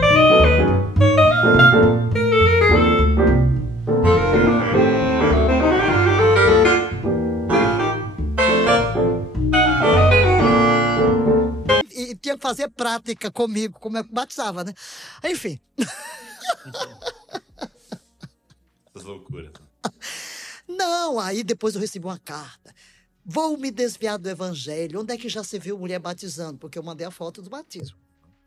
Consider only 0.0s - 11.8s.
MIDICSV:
0, 0, Header, 1, 6, 480
1, 0, Start_track
1, 0, Key_signature, -2, "major"
1, 0, Tempo, 288600
1, 183, Time_signature, 4, 2, 24, 8
1, 19646, End_track
2, 0, Start_track
2, 0, Title_t, "Alto saxophone"
2, 0, Program_c, 0, 65
2, 35, Note_on_c, 0, 74, 103
2, 263, Note_on_c, 0, 75, 106
2, 288, Note_off_c, 0, 74, 0
2, 739, Note_on_c, 0, 71, 90
2, 764, Note_off_c, 0, 75, 0
2, 986, Note_off_c, 0, 71, 0
2, 1674, Note_on_c, 0, 73, 89
2, 1916, Note_off_c, 0, 73, 0
2, 1948, Note_on_c, 0, 75, 99
2, 2182, Note_on_c, 0, 77, 88
2, 2207, Note_off_c, 0, 75, 0
2, 2622, Note_off_c, 0, 77, 0
2, 2644, Note_on_c, 0, 77, 100
2, 2797, Note_off_c, 0, 77, 0
2, 3579, Note_on_c, 0, 70, 88
2, 3853, Note_on_c, 0, 69, 100
2, 3878, Note_off_c, 0, 70, 0
2, 4100, Note_on_c, 0, 70, 95
2, 4125, Note_off_c, 0, 69, 0
2, 4331, Note_off_c, 0, 70, 0
2, 4341, Note_on_c, 0, 68, 83
2, 4575, Note_on_c, 0, 69, 77
2, 4600, Note_off_c, 0, 68, 0
2, 5017, Note_off_c, 0, 69, 0
2, 6752, Note_on_c, 0, 69, 68
2, 6936, Note_on_c, 0, 70, 75
2, 6961, Note_off_c, 0, 69, 0
2, 7224, Note_on_c, 0, 65, 71
2, 7249, Note_off_c, 0, 70, 0
2, 7434, Note_on_c, 0, 62, 71
2, 7459, Note_off_c, 0, 65, 0
2, 7682, Note_on_c, 0, 58, 73
2, 7707, Note_off_c, 0, 62, 0
2, 7884, Note_on_c, 0, 60, 81
2, 7909, Note_off_c, 0, 58, 0
2, 8666, Note_on_c, 0, 58, 71
2, 8691, Note_off_c, 0, 60, 0
2, 8854, Note_on_c, 0, 57, 63
2, 8879, Note_off_c, 0, 58, 0
2, 9104, Note_off_c, 0, 57, 0
2, 9114, Note_on_c, 0, 60, 72
2, 9329, Note_on_c, 0, 63, 70
2, 9354, Note_off_c, 0, 60, 0
2, 9492, Note_on_c, 0, 66, 74
2, 9517, Note_off_c, 0, 63, 0
2, 9634, Note_on_c, 0, 67, 71
2, 9659, Note_off_c, 0, 66, 0
2, 9798, Note_on_c, 0, 65, 70
2, 9823, Note_off_c, 0, 67, 0
2, 10082, Note_on_c, 0, 67, 76
2, 10107, Note_off_c, 0, 65, 0
2, 10291, Note_on_c, 0, 69, 70
2, 10316, Note_off_c, 0, 67, 0
2, 10557, Note_off_c, 0, 69, 0
2, 10566, Note_on_c, 0, 70, 81
2, 10765, Note_on_c, 0, 69, 75
2, 10790, Note_off_c, 0, 70, 0
2, 11039, Note_off_c, 0, 69, 0
2, 11054, Note_on_c, 0, 65, 75
2, 11162, Note_off_c, 0, 65, 0
2, 12516, Note_on_c, 0, 65, 66
2, 12940, Note_off_c, 0, 65, 0
2, 12959, Note_on_c, 0, 67, 66
2, 13135, Note_off_c, 0, 67, 0
2, 13936, Note_on_c, 0, 72, 78
2, 14370, Note_off_c, 0, 72, 0
2, 14438, Note_on_c, 0, 74, 79
2, 14540, Note_off_c, 0, 74, 0
2, 15854, Note_on_c, 0, 78, 84
2, 16071, Note_on_c, 0, 77, 74
2, 16095, Note_off_c, 0, 78, 0
2, 16338, Note_on_c, 0, 74, 80
2, 16363, Note_off_c, 0, 77, 0
2, 16585, Note_on_c, 0, 75, 87
2, 16610, Note_off_c, 0, 74, 0
2, 16804, Note_off_c, 0, 75, 0
2, 16814, Note_on_c, 0, 71, 79
2, 17035, Note_on_c, 0, 66, 74
2, 17059, Note_off_c, 0, 71, 0
2, 17295, Note_on_c, 0, 62, 81
2, 17320, Note_off_c, 0, 66, 0
2, 18438, Note_off_c, 0, 62, 0
2, 19440, Note_on_c, 0, 72, 86
2, 19646, Note_off_c, 0, 72, 0
2, 19646, End_track
3, 0, Start_track
3, 0, Title_t, "Grand piano"
3, 0, Program_c, 1, 0
3, 492, Note_on_c, 1, 54, 71
3, 492, Note_on_c, 1, 59, 66
3, 502, Note_on_c, 1, 61, 65
3, 504, Note_on_c, 1, 63, 65
3, 517, Note_on_c, 1, 69, 75
3, 655, Note_off_c, 1, 54, 0
3, 655, Note_off_c, 1, 59, 0
3, 660, Note_off_c, 1, 61, 0
3, 661, Note_off_c, 1, 63, 0
3, 668, Note_off_c, 1, 69, 0
3, 958, Note_on_c, 1, 54, 68
3, 969, Note_on_c, 1, 59, 67
3, 985, Note_on_c, 1, 61, 65
3, 986, Note_on_c, 1, 63, 61
3, 986, Note_on_c, 1, 68, 73
3, 1128, Note_off_c, 1, 54, 0
3, 1133, Note_off_c, 1, 59, 0
3, 1142, Note_off_c, 1, 61, 0
3, 1142, Note_off_c, 1, 63, 0
3, 1142, Note_off_c, 1, 68, 0
3, 2380, Note_on_c, 1, 53, 75
3, 2385, Note_on_c, 1, 58, 71
3, 2394, Note_on_c, 1, 60, 65
3, 2398, Note_on_c, 1, 62, 67
3, 2408, Note_on_c, 1, 69, 76
3, 2558, Note_off_c, 1, 53, 0
3, 2561, Note_off_c, 1, 58, 0
3, 2565, Note_off_c, 1, 60, 0
3, 2567, Note_off_c, 1, 62, 0
3, 2573, Note_off_c, 1, 69, 0
3, 2860, Note_on_c, 1, 53, 78
3, 2863, Note_on_c, 1, 58, 69
3, 2871, Note_on_c, 1, 60, 73
3, 2877, Note_on_c, 1, 62, 72
3, 2887, Note_on_c, 1, 69, 85
3, 3038, Note_off_c, 1, 53, 0
3, 3040, Note_off_c, 1, 58, 0
3, 3044, Note_off_c, 1, 60, 0
3, 3046, Note_off_c, 1, 62, 0
3, 3052, Note_off_c, 1, 69, 0
3, 4502, Note_on_c, 1, 53, 70
3, 4504, Note_on_c, 1, 58, 59
3, 4511, Note_on_c, 1, 62, 61
3, 4515, Note_on_c, 1, 60, 65
3, 4521, Note_on_c, 1, 69, 78
3, 4758, Note_off_c, 1, 53, 0
3, 4759, Note_off_c, 1, 58, 0
3, 4762, Note_off_c, 1, 62, 0
3, 4764, Note_off_c, 1, 60, 0
3, 4767, Note_off_c, 1, 69, 0
3, 5270, Note_on_c, 1, 58, 64
3, 5273, Note_on_c, 1, 53, 75
3, 5287, Note_on_c, 1, 60, 59
3, 5291, Note_on_c, 1, 62, 59
3, 5298, Note_on_c, 1, 67, 80
3, 5442, Note_off_c, 1, 58, 0
3, 5443, Note_off_c, 1, 53, 0
3, 5450, Note_off_c, 1, 60, 0
3, 5453, Note_off_c, 1, 62, 0
3, 5456, Note_off_c, 1, 67, 0
3, 6438, Note_on_c, 1, 50, 57
3, 6444, Note_on_c, 1, 58, 49
3, 6458, Note_on_c, 1, 60, 53
3, 6461, Note_on_c, 1, 69, 66
3, 6685, Note_off_c, 1, 50, 0
3, 6688, Note_off_c, 1, 58, 0
3, 6695, Note_off_c, 1, 60, 0
3, 6697, Note_off_c, 1, 69, 0
3, 7198, Note_on_c, 1, 50, 63
3, 7214, Note_on_c, 1, 58, 59
3, 7215, Note_on_c, 1, 60, 53
3, 7234, Note_on_c, 1, 70, 68
3, 7366, Note_off_c, 1, 50, 0
3, 7374, Note_off_c, 1, 58, 0
3, 7375, Note_off_c, 1, 60, 0
3, 7384, Note_off_c, 1, 70, 0
3, 7869, Note_on_c, 1, 51, 64
3, 7884, Note_on_c, 1, 57, 56
3, 7886, Note_on_c, 1, 60, 55
3, 7894, Note_on_c, 1, 67, 74
3, 8121, Note_off_c, 1, 51, 0
3, 8129, Note_off_c, 1, 57, 0
3, 8130, Note_off_c, 1, 60, 0
3, 8134, Note_off_c, 1, 67, 0
3, 8631, Note_on_c, 1, 51, 58
3, 8649, Note_on_c, 1, 60, 52
3, 8651, Note_on_c, 1, 62, 50
3, 8663, Note_on_c, 1, 69, 61
3, 8803, Note_off_c, 1, 51, 0
3, 8812, Note_off_c, 1, 60, 0
3, 8813, Note_off_c, 1, 62, 0
3, 8819, Note_off_c, 1, 69, 0
3, 10744, Note_on_c, 1, 55, 49
3, 10750, Note_on_c, 1, 58, 46
3, 10761, Note_on_c, 1, 65, 49
3, 10775, Note_on_c, 1, 69, 60
3, 11000, Note_off_c, 1, 55, 0
3, 11003, Note_off_c, 1, 58, 0
3, 11008, Note_off_c, 1, 65, 0
3, 11016, Note_off_c, 1, 69, 0
3, 11702, Note_on_c, 1, 52, 47
3, 11703, Note_on_c, 1, 58, 49
3, 11719, Note_on_c, 1, 62, 44
3, 11733, Note_on_c, 1, 67, 56
3, 12411, Note_off_c, 1, 52, 0
3, 12411, Note_off_c, 1, 58, 0
3, 12419, Note_off_c, 1, 62, 0
3, 12426, Note_off_c, 1, 67, 0
3, 12467, Note_on_c, 1, 53, 60
3, 12480, Note_on_c, 1, 57, 55
3, 12488, Note_on_c, 1, 61, 54
3, 12505, Note_on_c, 1, 67, 70
3, 12643, Note_off_c, 1, 53, 0
3, 12649, Note_off_c, 1, 57, 0
3, 12653, Note_off_c, 1, 61, 0
3, 12661, Note_off_c, 1, 67, 0
3, 14100, Note_on_c, 1, 53, 54
3, 14110, Note_on_c, 1, 60, 47
3, 14127, Note_on_c, 1, 62, 51
3, 14127, Note_on_c, 1, 69, 59
3, 14359, Note_off_c, 1, 53, 0
3, 14364, Note_off_c, 1, 60, 0
3, 14373, Note_off_c, 1, 62, 0
3, 14373, Note_off_c, 1, 69, 0
3, 14886, Note_on_c, 1, 53, 61
3, 14888, Note_on_c, 1, 60, 57
3, 14901, Note_on_c, 1, 62, 56
3, 14911, Note_on_c, 1, 69, 66
3, 15053, Note_off_c, 1, 53, 0
3, 15054, Note_off_c, 1, 60, 0
3, 15060, Note_off_c, 1, 62, 0
3, 15066, Note_off_c, 1, 69, 0
3, 16329, Note_on_c, 1, 51, 58
3, 16340, Note_on_c, 1, 59, 56
3, 16341, Note_on_c, 1, 61, 53
3, 16364, Note_on_c, 1, 69, 72
3, 16495, Note_off_c, 1, 51, 0
3, 16500, Note_off_c, 1, 59, 0
3, 16501, Note_off_c, 1, 61, 0
3, 16512, Note_off_c, 1, 69, 0
3, 17289, Note_on_c, 1, 50, 64
3, 17295, Note_on_c, 1, 58, 55
3, 17301, Note_on_c, 1, 60, 54
3, 17318, Note_on_c, 1, 69, 67
3, 17916, Note_off_c, 1, 50, 0
3, 17919, Note_off_c, 1, 58, 0
3, 17922, Note_off_c, 1, 60, 0
3, 17931, Note_off_c, 1, 69, 0
3, 18236, Note_on_c, 1, 50, 62
3, 18245, Note_on_c, 1, 58, 59
3, 18262, Note_on_c, 1, 60, 61
3, 18270, Note_on_c, 1, 69, 65
3, 18686, Note_off_c, 1, 50, 0
3, 18690, Note_off_c, 1, 58, 0
3, 18699, Note_off_c, 1, 60, 0
3, 18703, Note_off_c, 1, 69, 0
3, 18719, Note_on_c, 1, 50, 61
3, 18732, Note_on_c, 1, 58, 59
3, 18748, Note_on_c, 1, 60, 54
3, 18749, Note_on_c, 1, 69, 68
3, 18890, Note_off_c, 1, 50, 0
3, 18897, Note_off_c, 1, 58, 0
3, 18905, Note_off_c, 1, 60, 0
3, 18906, Note_off_c, 1, 69, 0
3, 19646, End_track
4, 0, Start_track
4, 0, Title_t, "Baritone saxophone"
4, 0, Program_c, 2, 67
4, 6719, Note_on_c, 2, 53, 64
4, 6934, Note_off_c, 2, 53, 0
4, 6934, Note_on_c, 2, 53, 56
4, 7195, Note_on_c, 2, 50, 65
4, 7220, Note_off_c, 2, 53, 0
4, 7388, Note_on_c, 2, 46, 58
4, 7413, Note_off_c, 2, 50, 0
4, 7653, Note_on_c, 2, 43, 61
4, 7678, Note_off_c, 2, 46, 0
4, 7883, Note_on_c, 2, 45, 68
4, 7908, Note_off_c, 2, 43, 0
4, 8643, Note_on_c, 2, 43, 68
4, 8668, Note_off_c, 2, 45, 0
4, 8854, Note_on_c, 2, 42, 54
4, 8879, Note_off_c, 2, 43, 0
4, 9115, Note_off_c, 2, 42, 0
4, 9125, Note_on_c, 2, 45, 62
4, 9334, Note_on_c, 2, 48, 59
4, 9359, Note_off_c, 2, 45, 0
4, 9515, Note_on_c, 2, 50, 59
4, 9540, Note_off_c, 2, 48, 0
4, 9685, Note_on_c, 2, 51, 68
4, 9710, Note_off_c, 2, 50, 0
4, 9843, Note_on_c, 2, 50, 60
4, 9868, Note_off_c, 2, 51, 0
4, 10112, Note_on_c, 2, 51, 63
4, 10137, Note_off_c, 2, 50, 0
4, 10317, Note_on_c, 2, 53, 57
4, 10342, Note_off_c, 2, 51, 0
4, 10563, Note_off_c, 2, 53, 0
4, 10573, Note_on_c, 2, 55, 75
4, 10801, Note_on_c, 2, 53, 64
4, 10826, Note_off_c, 2, 55, 0
4, 11046, Note_off_c, 2, 53, 0
4, 11056, Note_on_c, 2, 50, 70
4, 11223, Note_off_c, 2, 50, 0
4, 12466, Note_on_c, 2, 49, 67
4, 12914, Note_off_c, 2, 49, 0
4, 12951, Note_on_c, 2, 51, 57
4, 13131, Note_off_c, 2, 51, 0
4, 13937, Note_on_c, 2, 57, 72
4, 14371, Note_off_c, 2, 57, 0
4, 14412, Note_on_c, 2, 58, 81
4, 14582, Note_off_c, 2, 58, 0
4, 15844, Note_on_c, 2, 63, 75
4, 16059, Note_on_c, 2, 61, 64
4, 16083, Note_off_c, 2, 63, 0
4, 16314, Note_on_c, 2, 57, 77
4, 16339, Note_off_c, 2, 61, 0
4, 16537, Note_on_c, 2, 59, 66
4, 16561, Note_off_c, 2, 57, 0
4, 16807, Note_off_c, 2, 59, 0
4, 16818, Note_on_c, 2, 56, 65
4, 17044, Note_on_c, 2, 51, 62
4, 17069, Note_off_c, 2, 56, 0
4, 17304, Note_on_c, 2, 46, 75
4, 17329, Note_off_c, 2, 51, 0
4, 18443, Note_off_c, 2, 46, 0
4, 19436, Note_on_c, 2, 56, 74
4, 19646, Note_off_c, 2, 56, 0
4, 19646, End_track
5, 0, Start_track
5, 0, Title_t, "Upright bass"
5, 0, Program_c, 3, 32
5, 173, Note_on_c, 3, 35, 76
5, 443, Note_off_c, 3, 35, 0
5, 651, Note_on_c, 3, 39, 91
5, 1117, Note_off_c, 3, 39, 0
5, 1126, Note_on_c, 3, 42, 84
5, 1400, Note_off_c, 3, 42, 0
5, 1597, Note_on_c, 3, 44, 89
5, 2066, Note_off_c, 3, 44, 0
5, 2076, Note_on_c, 3, 46, 74
5, 2554, Note_off_c, 3, 46, 0
5, 2564, Note_on_c, 3, 48, 92
5, 2713, Note_off_c, 3, 48, 0
5, 2713, Note_on_c, 3, 46, 64
5, 2863, Note_off_c, 3, 46, 0
5, 2873, Note_on_c, 3, 45, 65
5, 3029, Note_off_c, 3, 45, 0
5, 3039, Note_on_c, 3, 46, 88
5, 3506, Note_off_c, 3, 46, 0
5, 3516, Note_on_c, 3, 45, 89
5, 3982, Note_off_c, 3, 45, 0
5, 3992, Note_on_c, 3, 41, 73
5, 4466, Note_off_c, 3, 41, 0
5, 4476, Note_on_c, 3, 39, 98
5, 4953, Note_off_c, 3, 39, 0
5, 4963, Note_on_c, 3, 38, 89
5, 5431, Note_off_c, 3, 38, 0
5, 5441, Note_on_c, 3, 36, 89
5, 5915, Note_off_c, 3, 36, 0
5, 5924, Note_on_c, 3, 34, 63
5, 6643, Note_off_c, 3, 34, 0
5, 6690, Note_on_c, 3, 41, 60
5, 6877, Note_off_c, 3, 41, 0
5, 6895, Note_on_c, 3, 29, 71
5, 7343, Note_off_c, 3, 29, 0
5, 7377, Note_on_c, 3, 34, 61
5, 7825, Note_off_c, 3, 34, 0
5, 7850, Note_on_c, 3, 33, 66
5, 8301, Note_off_c, 3, 33, 0
5, 8330, Note_on_c, 3, 39, 66
5, 8781, Note_off_c, 3, 39, 0
5, 8814, Note_on_c, 3, 38, 76
5, 9529, Note_off_c, 3, 38, 0
5, 9584, Note_on_c, 3, 33, 64
5, 9766, Note_off_c, 3, 33, 0
5, 9779, Note_on_c, 3, 31, 68
5, 10692, Note_off_c, 3, 31, 0
5, 10731, Note_on_c, 3, 38, 71
5, 11448, Note_off_c, 3, 38, 0
5, 11499, Note_on_c, 3, 47, 67
5, 11678, Note_off_c, 3, 47, 0
5, 11688, Note_on_c, 3, 40, 68
5, 12407, Note_off_c, 3, 40, 0
5, 12652, Note_on_c, 3, 33, 78
5, 13370, Note_off_c, 3, 33, 0
5, 13611, Note_on_c, 3, 38, 73
5, 14329, Note_off_c, 3, 38, 0
5, 14390, Note_on_c, 3, 36, 59
5, 14571, Note_off_c, 3, 36, 0
5, 14590, Note_on_c, 3, 33, 78
5, 15300, Note_off_c, 3, 33, 0
5, 15544, Note_on_c, 3, 35, 72
5, 16257, Note_off_c, 3, 35, 0
5, 16507, Note_on_c, 3, 30, 80
5, 17219, Note_off_c, 3, 30, 0
5, 17272, Note_on_c, 3, 35, 66
5, 17447, Note_off_c, 3, 35, 0
5, 17457, Note_on_c, 3, 34, 66
5, 18374, Note_off_c, 3, 34, 0
5, 18417, Note_on_c, 3, 38, 74
5, 19334, Note_off_c, 3, 38, 0
5, 19383, Note_on_c, 3, 38, 73
5, 19646, Note_off_c, 3, 38, 0
5, 19646, End_track
6, 0, Start_track
6, 0, Title_t, "Muted upright bass strokes"
6, 469, Note_on_c, 9, 29, 42
6, 636, Note_off_c, 9, 29, 0
6, 1413, Note_on_c, 9, 29, 40
6, 1580, Note_off_c, 9, 29, 0
6, 12454, Note_on_c, 9, 29, 35
6, 12621, Note_off_c, 9, 29, 0
6, 13428, Note_on_c, 9, 29, 34
6, 13594, Note_off_c, 9, 29, 0
6, 15345, Note_on_c, 9, 29, 37
6, 15511, Note_off_c, 9, 29, 0
6, 16315, Note_on_c, 9, 29, 34
6, 16481, Note_off_c, 9, 29, 0
6, 19646, End_track
0, 0, End_of_file